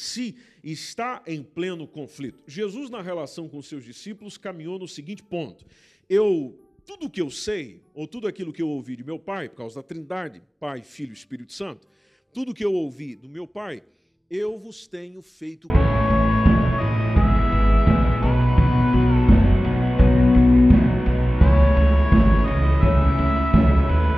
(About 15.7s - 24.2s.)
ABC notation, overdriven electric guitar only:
X:1
M:4/4
L:1/16
Q:1/4=85
K:Alyd
V:1 name="Overdriven electric guitar"
[A,,E,A,CE]2 [E,A,CE] [A,CE] [A,,E,A,CE]2 [E,A,CE] [A,CE] [G,B,EG] [B,EG] [G,B,EG] [B,EG] [G,B,EG] [B,EG] [B,,F,B,DF]2 | [B,,F,B,DF]2 [F,B,DF] [B,DF] [B,,F,B,DF]2 [F,B,DF] [B,DF]2 [B,DF] [F,B,DF] [B,DF] [B,,F,B,DF] [B,DF] [F,B,DF]2 | [C,E,A,CE]2 [E,A,CE] [A,CE] [C,E,A,CE]2 [E,A,CE] [A,CE]2 [A,CE] [E,A,CE] [A,CE] [C,E,A,CE] [A,CE] [E,A,CE]2 |]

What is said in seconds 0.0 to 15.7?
si está em pleno conflito. Jesus, na relação com seus discípulos, caminhou no seguinte ponto: Eu, tudo que eu sei, ou tudo aquilo que eu ouvi de meu Pai, por causa da Trindade, Pai, Filho e Espírito Santo, tudo que eu ouvi do meu Pai, eu vos tenho feito